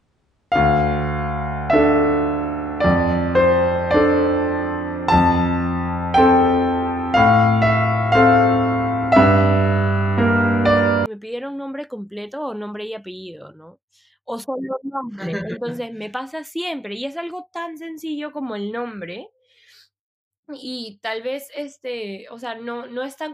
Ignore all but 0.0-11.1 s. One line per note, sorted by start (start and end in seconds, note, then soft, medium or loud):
0.52 2.80 D2 soft
0.52 1.73 F5 medium
1.70 2.80 D4 soft
1.70 2.80 A4 soft
1.70 2.82 E5 medium
2.80 5.08 F2 soft
2.80 3.37 D5 medium
3.35 3.92 C5 medium
3.91 5.08 D4 soft
3.91 5.09 A4 soft
3.91 5.11 D5 medium
5.08 7.13 F2 soft
5.08 6.16 A5 medium
6.14 7.13 C4 soft
6.14 7.13 A4 soft
6.14 7.16 G5 medium
7.14 9.13 A2 medium
7.14 7.64 F5 medium
7.62 8.14 E5 medium
8.12 9.13 C4 soft
8.12 9.14 A4 soft
8.12 9.16 F5 medium
9.12 10.69 E5 medium
9.16 11.06 G2 medium
10.18 11.06 A#3 soft
10.18 11.06 A#4 soft
10.65 11.06 D5 medium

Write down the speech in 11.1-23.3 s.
me pidieron nombre completo o nombre y apellido, ¿no? O solo nombre. Entonces me pasa siempre y es algo tan sencillo como el nombre y tal vez este, o sea, no, no están